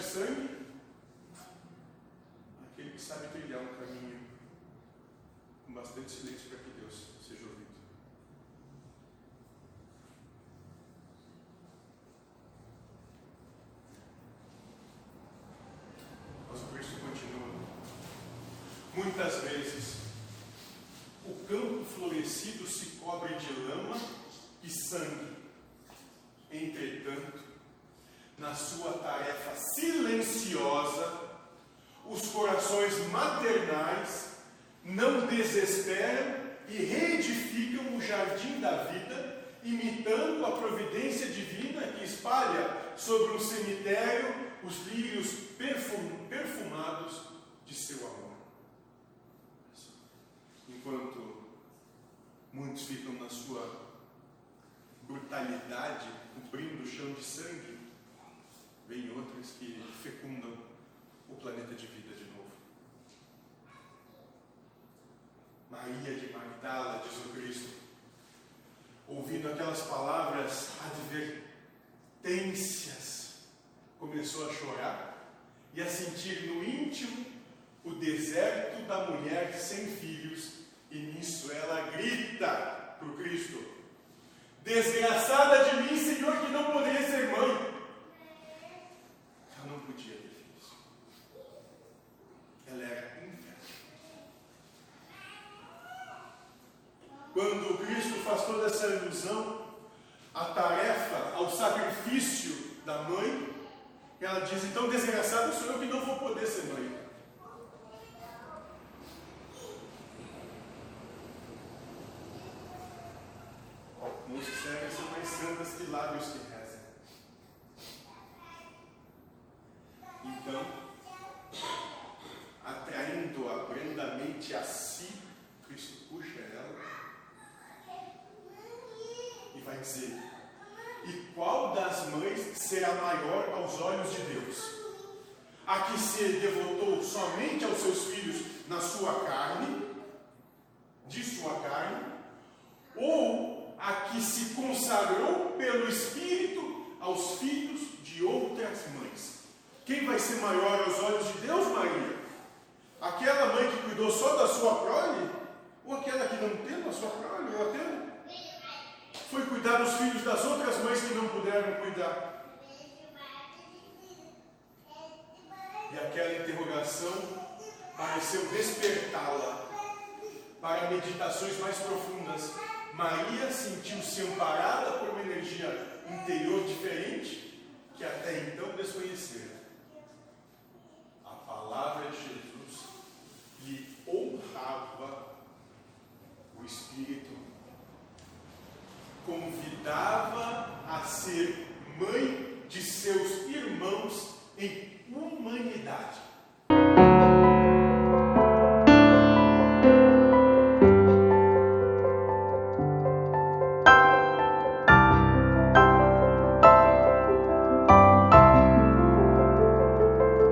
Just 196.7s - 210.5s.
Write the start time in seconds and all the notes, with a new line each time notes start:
Already playing: F#2 C#4 D#4 A#4 B4 A#5
196.76 B4
196.97 D2 F#3
197.22 C5
197.43 B5
197.65 C5
197.89 B4
198.12 C5
198.36 A3 B5
198.62 C5
198.87 A2 D4
199.13 C5
199.36 B5
199.60 C5
199.83 C4 B4
200.08 C5
200.33 B5
200.57 C5
200.82 G2 G3
201.08 C5
201.31 A5
201.55 C5
201.80 B4
202.04 C5
202.29 A5
202.53 C5
202.78 D3
203.05 C5
203.34 A5
203.61 C5
203.86 B4 G5 C6 E6 G6
204.13 C5
204.39 A5
204.64 C5
204.88 C2 A5 D6 F6 A6
205.10 G2
205.34 C4
205.56 E4
205.75 G4 G5 C6 E6 G6
205.99 D5
206.22 C5
206.43 D5
206.63 C5 E5 A5 C6 E6
206.85 D5
207.07 C5
207.28 G4
207.49 E4
207.70 C4
207.89 G2 D5 G5 B5 D6
208.12 C4
208.32 C2 E5 A5 C6 E6
208.54 C3
208.77 A3
208.96 F4
209.18 G4
209.39 C5
209.59 A4
209.80 C5
210.00 A4
210.20 C5
210.39 A4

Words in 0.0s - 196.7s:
sangue, aquele que sabe trilhar um caminho com bastante silêncio para que Deus seja ouvido. Mas o Cristo continua. Muitas vezes, o campo florescido se cobre de lama e sangue. Entretanto, na sua tarefa silenciosa, os corações maternais não desesperam e reedificam o jardim da vida, imitando a providência divina que espalha sobre o cemitério os lírios perfum, perfumados de seu amor. Enquanto muitos ficam na sua brutalidade, cobrindo o chão de sangue, vem outros que fecundam o planeta de vida de novo. Maria de Magdala, diz o Cristo, ouvindo aquelas palavras advertências, começou a chorar e a sentir no íntimo o deserto da mulher sem filhos, e nisso ela grita para o Cristo: Desgraçada de mim, Senhor, que não poderia ser mãe. Ela não podia ter filhos. Ela era infértil. Quando Cristo faz toda essa ilusão, a tarefa ao sacrifício da mãe, ela diz: então desgraçada sou eu que não vou poder ser mãe. Muitos servem são mais santas que lábios que rezam. Então, atraindo-a brandamente a si, Cristo puxa ela e vai dizer: E qual das mães será maior aos olhos de Deus? A que se devotou somente aos seus filhos na sua carne, de sua carne, ou a que se consagrou pelo Espírito aos filhos de outras mães? Quem vai ser maior aos olhos de Deus, Maria? Aquela mãe que cuidou só da sua prole? Ou aquela que não teve a sua prole? Ou aquela foi cuidar dos filhos das outras mães que não puderam cuidar? E aquela interrogação pareceu despertá-la para meditações mais profundas. Maria sentiu-se amparada por uma energia interior diferente que até então desconhecera. A palavra de Jesus lhe honrava o Espírito, convidava a ser mãe de seus irmãos em humanidade,